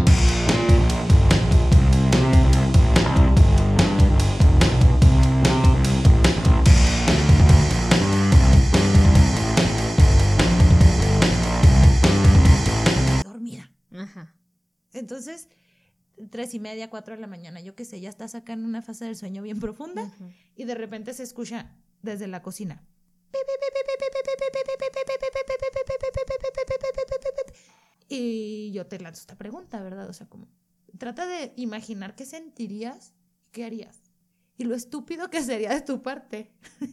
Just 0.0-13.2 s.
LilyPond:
<<
  \new Staff \with { instrumentName = "Picked electric bass" } { \clef bass \time 4/4 \key bes \major \tempo 4 = 145 bes,,4 bes,8. bes,,8 r16 g,,8. bes,,8 r16 | c,4 c8. c,8 r16 a,,8. c,8 r16 | g,,4 g,8. g,,8 r16 f,,8. ces,8 r16 | c,4 c8. c,8 r16 a,,8 r16 a,,8 r16 |
bes,,4 d,8. d,8 r16 bes,,8 r16 g,8. | c,8 r8 g,8. c,8 r16 a,,8 r16 a,,8 r16 | g,,4 bes,,8. bes,,8 r16 g,,8 r16 bes,,8. | c,8 r8 g,8. c,8 r16 a,,8 r16 c,8 r16 | }
  \new DrumStaff \with { instrumentName = "Drums" } \drummode { \time 4/4 <cymc bd cymr>8 cymr8 <cymr sn>8 <bd cymr>8 cymr8 <bd cymr>8 <cymr sn>8 <bd cymr>8 | <bd cymr>8 cymr8 <cymr sn>8 <bd cymr>8 cymr8 <bd cymr>8 <cymr sn>8 <bd cymr>8 | <bd cymr>8 cymr8 <cymr sn>8 <bd cymr>8 cymr8 <bd cymr>8 <cymr sn>8 <bd cymr>8 | <bd cymr>8 cymr8 <cymr sn>8 <bd cymr>8 cymr8 <bd cymr>8 <cymr sn>8 <bd cymr>8 |
<cymc bd>8 cymc8 <cymc sn>8 <cymc bd>16 bd16 <cymc bd>8 cymc8 <cymc sn>8 cymc8 | <cymc bd>8 <cymc bd>8 <cymc sn>16 sn16 <cymc bd>16 bd16 <cymc bd>8 cymc8 <cymc sn>8 cymc8 | <cymc bd>8 cymc8 <cymc sn>16 sn16 <cymc bd>16 bd16 <cymc bd>8 cymc8 <cymc sn>8 cymc8 | <cymc bd>8 <cymc bd>8 <cymc sn>8 <cymc bd>16 bd16 <cymc bd>8 cymc8 <cymc sn>8 <cymc sn>8 | }
>>